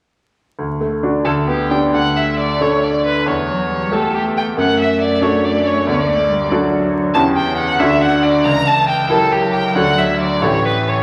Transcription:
0.59 D2
0.80 A3
1.03 D4 F#4
1.25 D2 A4
1.48 B3 G4
1.71 D4 G4 G5
1.94 D2 A3 F#5
2.17 E5
2.39 D5
2.61 A3 D4 A4 C#5
2.84 D5
3.06 B4
3.26 E2 E3 C#5
3.48 F#3
3.71 G3
3.91 A3 G4 A4
4.15 G4
4.37 G5
4.57 F#2 A3 F#5
4.80 E5
5.01 D5
5.22 D4 F#4 A4 C#5
5.45 D5
5.66 C#5
5.86 D2 B3 D5
5.94 C#5
6.00 D5
6.07 A3
6.29 G3
6.50 F#3 D4 F#4 A4
7.14 E2 C#3 C#4 E4 G4 A5
7.36 G5
7.58 F#5
7.79 D2 D3 D4 F#4 A4 E5
8.02 F#5
8.23 D5
8.45 C#2 E3 A#5
8.67 A5
8.89 G5
9.09 F#3 E4 G4 A4 A#4
9.32 G4
9.53 G5
9.75 D2 D4 F#4 A4 F#5
9.98 E5
10.21 D5
10.42 A1 E3 E4 G4 A4 C#5
10.65 B4
10.88 C#5

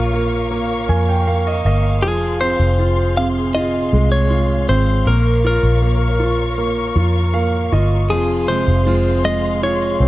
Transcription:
Already playing: A#1 A#3 F4 A#4 C#5 F5 C#6
0.13 A#3
0.51 A#3
0.89 F2 A#3 G#5
1.09 G5
1.27 A#3 F5
1.47 D#5
1.65 G1 A#3 D#5
2.02 F1 F3 G#4 C6
2.41 C4 C5
2.59 F1
2.79 F4
3.17 C3 F5
3.55 F4 D#5
3.93 C2 G#3
4.12 C#5
4.30 F4
4.69 G#1 C4 C5
5.05 A#1 A#3 A#4 C#5 C#6
5.44 F4 A#4
5.63 A#1
5.82 A#3
6.20 F4
6.58 A#3
6.96 F2 F4
7.34 A#3 F5
7.72 G1 F4 D#5
8.09 F1 F2 F3 F4 G#4 F5 C6
8.48 C3 G#3 C5
8.68 F1
8.86 G#3 C4 F4
9.25 G#3 D#5
9.63 F4 C#5
10.00 C2 C4

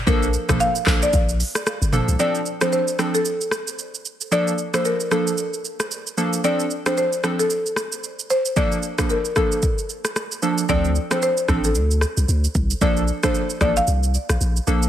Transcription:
0.07 A#1 F3 A#3 D4 A4 A#4, kick, shaker
0.23 shaker
0.33 shaker
0.49 A1 F3 A#3 D4 A4, kick, cross-stick, mid tom, shaker
0.60 F5, shaker
0.75 shaker
0.86 A#1 F3 A#3 D4 A4, kick, cross-stick, clap, shaker
1.02 D5, shaker
1.13 A#1, kick, shaker
1.29 shaker
1.40 open hi-hat, shaker
1.55 cross-stick, shaker
1.67 cross-stick, shaker
1.82 G1, shaker
1.93 F3 A#3 D4 A4, mid tom, shaker
2.08 C2, shaker
2.19 F3 C4 D4 A4 D5, shaker
2.35 shaker
2.46 shaker
2.61 F3 C4 D4 A4 C5, cross-stick, shaker
2.73 C5, shaker
2.88 shaker
2.99 F3 C4 D4 A4, cross-stick, shaker
3.15 A4, shaker
3.25 shaker
3.41 shaker
3.51 cross-stick, shaker
3.67 shaker
3.79 shaker
3.95 shaker
4.05 shaker
4.21 shaker
4.31 F3 A#3 D4 A4 D5, shaker
4.47 shaker
4.58 shaker
4.73 F3 A#3 D4 A4 C5, cross-stick, shaker
4.85 A#4, shaker
5.00 shaker
5.11 F3 A#3 D4 A4, cross-stick, shaker
5.27 shaker
5.38 shaker
5.54 shaker
5.65 shaker
5.80 cross-stick, shaker
5.91 shaker
6.07 shaker
6.17 F3 A#3 D4 A4, shaker
6.33 shaker
6.44 F3 C4 D4 A4 D5, shaker
6.60 shaker
6.70 shaker
6.86 F3 C4 D4 A4 C5, cross-stick, shaker
6.97 C5, shaker
7.13 shaker
7.23 F3 C4 D4 A4, cross-stick, shaker
7.39 A4, shaker
7.50 shaker
7.66 shaker
7.76 cross-stick, shaker
7.92 shaker
8.04 shaker
8.19 shaker
8.30 C5, shaker
8.46 shaker
8.56 F3 A#3 D4 A4 D5, kick, shaker
8.72 shaker
8.83 shaker
8.98 F3 A#3 D4 A4, kick, cross-stick, shaker
9.10 A#4, shaker
9.25 shaker
9.36 F3 A#3 D4 A4, kick, cross-stick, shaker
9.52 shaker
9.62 kick, shaker
9.78 shaker
9.89 shaker
10.05 cross-stick, shaker
10.16 cross-stick, shaker
10.32 shaker
10.42 F3 A#3 D4 A4, shaker
10.58 shaker
10.69 D2 F3 C4 D4 A4 D5, kick, shaker
10.85 shaker
10.95 shaker
11.10 F3 C4 D4 A4 C5, cross-stick, shaker
11.22 C5, shaker
11.37 shaker
11.48 A1 F3 C4 D4 A4, kick, cross-stick, shaker
11.64 A4, shaker
11.75 D2, shaker
11.91 shaker
12.01 cross-stick, shaker
12.17 C2, shaker
12.28 D2, shaker
12.44 shaker
12.55 C2, kick, shaker
12.70 shaker
12.81 A#1 F3 A#3 D4 A4 D5, kick, shaker
12.97 shaker
13.08 shaker
13.23 F3 A#3 D4 A4 C5, kick, cross-stick, shaker
13.35 shaker
13.50 shaker
13.61 A1 F3 A#3 D4 A4 D5, kick, cross-stick, shaker
13.77 F5, shaker
13.87 C2, shaker
14.03 shaker
14.14 shaker
14.29 A#1, cross-stick, shaker
14.41 A#1, shaker
14.56 shaker
14.67 A#1 F3 A#3 D4 A4, shaker
14.83 shaker

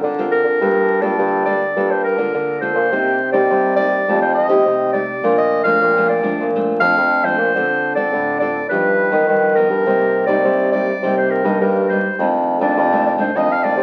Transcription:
Already playing: C4 F4 A#4
0.03 D3
0.18 C4 F4 A#4
0.32 A#4
0.44 D3
0.61 G2 G3 A#3 F4 A4
1.01 G2 A#3 F4 A4 D5
1.18 G2 D3
1.45 A#3 F4 A4 D5
1.76 G2 G3 A#3 F4 A4
1.91 C5
2.04 A#4
2.18 D3 A#3 F4
2.34 D3
2.61 A#3 F4 A4 C5
2.75 A#2
2.92 C3 A#3 D#4 G4
3.32 C3 A#3 D#4 G4 D5
3.50 G2 C3
3.76 A#3 D#4 G4 D5
4.08 F2 F3 A3 D#4 G4
4.22 C5
4.35 D#5
4.49 C3 A3 D#4 G4
4.66 C3
4.93 A3 D#4 G4 D5
5.24 A#2 F3 A3 D4
5.38 D#5
5.64 A#2 F3 A3 D4 F5
5.81 F2 A#2
5.97 F3 A3 D4
6.09 D5
6.23 F3 A3 D4
6.39 A#2
6.55 F3 A3 D4
6.80 F2 F3 A3 D4 F5
6.97 F2
7.25 F3 A3 D4 C5
7.38 A#2
7.55 D3 C4 F4 A4
7.95 D3 C4 F4 A4 D5
8.13 A2 D3
8.40 C4 F4 A4 D5
8.69 G2 F3 B3 D#4 B4
9.12 D#3 F3 B3 D#4
9.28 G2 D#3
9.55 F3 B3 D#4 A#4
9.69 G2
9.86 C3 G3 A#3 D#4
10.27 C3 G3 A#3 D#4 D5
10.44 G2 C3
10.72 G3 A#3 D#4 D5
11.02 C3 G3 A#3 D#4
11.18 C5
11.30 A#4
11.44 G2 G3 A#3 D#4
11.60 G2 A#4
11.89 G3 A#3 D#4 C5
12.19 F2 D#3 A3 D4
12.60 F2 D#3 A3 D4 D5
12.77 F2 C3
12.92 D#3 A3 D4
13.06 D5
13.18 D#3 A3 D4 C5
13.35 F2 D#3 A3 D4 D#5
13.52 F5
13.63 D#3 A3 D4 D5
13.77 C3

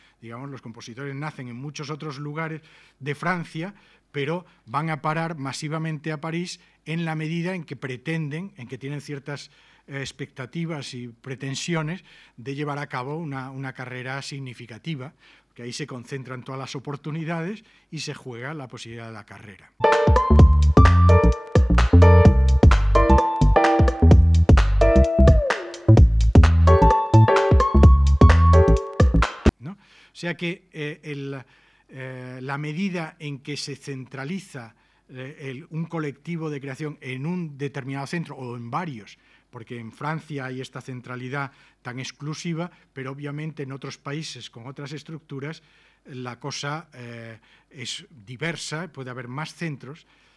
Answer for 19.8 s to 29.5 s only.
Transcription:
19.84 A4 A#4 D5 A5, cross-stick
19.93 clap, closed hi-hat
20.07 kick
20.16 C6, cross-stick, open hi-hat
20.31 D2
20.39 kick, closed hi-hat
20.62 open hi-hat
20.77 F2 D6, kick, closed hi-hat
20.86 clap, closed hi-hat
21.09 A4 A#4 D5, open hi-hat
21.24 A#1, closed hi-hat
21.32 closed hi-hat
21.55 kick, cross-stick, open hi-hat
21.70 A#1
21.79 clap, closed hi-hat
21.93 F2
22.02 A4 A#4 D5, open hi-hat
22.25 C2, kick, closed hi-hat
22.49 open hi-hat
22.63 G1, kick, closed hi-hat
22.72 clap, closed hi-hat
22.95 E4 A#4 D5 C6, open hi-hat
23.10 C2 A5, closed hi-hat
23.18 A5, cross-stick, closed hi-hat
23.41 G1, open hi-hat
23.56 E4 A#4 D5 G5, cross-stick
23.65 G5, clap, closed hi-hat
23.79 kick
23.88 cross-stick, open hi-hat
24.02 E2
24.11 kick, closed hi-hat
24.34 open hi-hat
24.49 G1, kick, closed hi-hat
24.58 clap, closed hi-hat
24.81 E4 A#4 D5 E5, open hi-hat
24.96 C2, closed hi-hat
25.04 closed hi-hat
25.19 C2
25.27 G1, kick, cross-stick, open hi-hat
25.51 clap, closed hi-hat
25.74 open hi-hat
25.89 A2
25.97 A1, kick, closed hi-hat
26.21 open hi-hat
26.35 E2, kick, closed hi-hat
26.44 clap, closed hi-hat
26.67 G4 A4 C#5 C#6, open hi-hat
26.82 A1 A5, closed hi-hat
26.90 A5, cross-stick, closed hi-hat
27.14 A2 A5, open hi-hat
27.28 G4 A4 C#5 A5, cross-stick
27.37 clap, closed hi-hat
27.51 kick
27.60 C#6, cross-stick, open hi-hat
27.75 C#2
27.83 kick, closed hi-hat
28.07 open hi-hat
28.21 E2 C#6, kick, closed hi-hat
28.30 cross-stick, clap, closed hi-hat
28.53 G4 A4 C#5, open hi-hat
28.68 A1, closed hi-hat
28.76 closed hi-hat
29.00 kick, cross-stick, open hi-hat
29.14 A1
29.23 clap, closed hi-hat
29.46 C#2, snare, open hi-hat

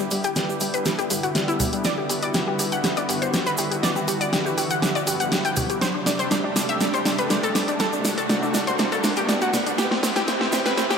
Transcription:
Already playing: D3 G3 B3 E4 G4, riser
0.11 G1 G3, open hi-hat, shaker
0.24 G4, closed hi-hat, shaker
0.36 G1 G3, snare, closed hi-hat, shaker
0.49 G3, shaker
0.60 G1 G3, open hi-hat, shaker
0.74 B4, closed hi-hat, shaker
0.85 G1 G3, snare, closed hi-hat, shaker
0.99 G1 G4, closed hi-hat, shaker
1.10 G2 G3, open hi-hat, shaker
1.23 F#4, closed hi-hat, shaker
1.35 G1 G3, snare, closed hi-hat, shaker
1.48 E4, closed hi-hat, shaker
1.60 G1 G3, open hi-hat, low conga, shaker
1.73 G3, closed hi-hat, shaker
1.84 G1 F#4 D5, snare, closed hi-hat, shaker
1.98 G4
2.09 G1 G4, open hi-hat, shaker
2.22 D5, closed hi-hat, shaker
2.34 G1 G4, snare, closed hi-hat, shaker
2.48 G4
2.59 G1 G4, open hi-hat, shaker
2.72 F#5, closed hi-hat, shaker
2.84 G1 G4, snare, closed hi-hat, shaker
2.97 G1 D5, closed hi-hat, shaker
3.09 G2 G4, open hi-hat, shaker
3.22 C5, closed hi-hat, shaker
3.34 G1 G4, snare, closed hi-hat, shaker
3.46 B4, closed hi-hat, shaker
3.57 G1 G4, open hi-hat, shaker
3.71 G4, closed hi-hat, shaker
3.83 G1 D5, snare, closed hi-hat, shaker
3.96 G4, shaker
4.08 G1 G4, open hi-hat, shaker
4.21 D5, closed hi-hat, shaker
4.33 G1 G4, snare, closed hi-hat, shaker
4.46 G4, shaker
4.57 G1 G4, open hi-hat, shaker
4.70 F#5, closed hi-hat, shaker
4.82 G1 G4, snare, closed hi-hat, shaker
4.95 G1 D5, closed hi-hat, shaker
5.07 G2 G4, open hi-hat, shaker
5.20 F#5, closed hi-hat, shaker
5.32 G1 G4, snare, closed hi-hat, shaker
5.45 G5, closed hi-hat, shaker
5.56 G1 G4, open hi-hat, low conga, shaker
5.70 G4, closed hi-hat, shaker
5.81 D2 C3 G3 A3 D4 G4 C5, snare, closed hi-hat, shaker
5.95 D4
6.06 D2 D4, snare, open hi-hat, shaker
6.19 C5, closed hi-hat, shaker
6.31 D2 D4, snare, closed hi-hat, shaker
6.44 D4
6.56 D2 D4, snare, open hi-hat, shaker
6.69 E5, closed hi-hat, shaker
6.81 D2 D4, snare, closed hi-hat, shaker
6.94 D2 C5, closed hi-hat, shaker
7.05 D1 D4, snare, open hi-hat, shaker
7.18 B4, closed hi-hat, shaker
7.30 D2 D4, snare, closed hi-hat, shaker
7.43 A4, closed hi-hat, shaker
7.55 D2 D4, snare, open hi-hat, shaker
7.68 D4, closed hi-hat, shaker
7.80 D2 F#4 A4, snare, closed hi-hat, shaker
7.93 D4, shaker
8.05 D2 D4, snare, open hi-hat, shaker
8.18 A4, closed hi-hat, shaker
8.29 D2 D4, snare, closed hi-hat, shaker
8.42 D4, shaker
8.54 D2 D4, snare, open hi-hat, shaker
8.67 C5, closed hi-hat, shaker
8.79 D2 D4, snare, closed hi-hat, shaker
8.92 D2 A4, closed hi-hat, shaker
9.04 D4, snare, open hi-hat, shaker
9.16 G4, closed hi-hat, shaker
9.29 D2 D4, snare, closed hi-hat, shaker
9.41 F#4, closed hi-hat, shaker
9.53 D2 D4, snare, open hi-hat, low conga, shaker
9.66 D4, closed hi-hat, shaker
9.78 C2 C3 B3 E4 G4, snare, closed hi-hat, shaker
9.91 C4, snare
10.03 C2 C4, snare, open hi-hat, shaker
10.16 G4, snare, closed hi-hat, shaker
10.28 C2 C4, snare, closed hi-hat, shaker
10.41 C4, snare
10.52 C2 C4, snare, open hi-hat, shaker
10.66 B4, snare, closed hi-hat, shaker
10.77 C2 C4, snare, closed hi-hat, shaker
10.90 C2 G4, snare, closed hi-hat, shaker

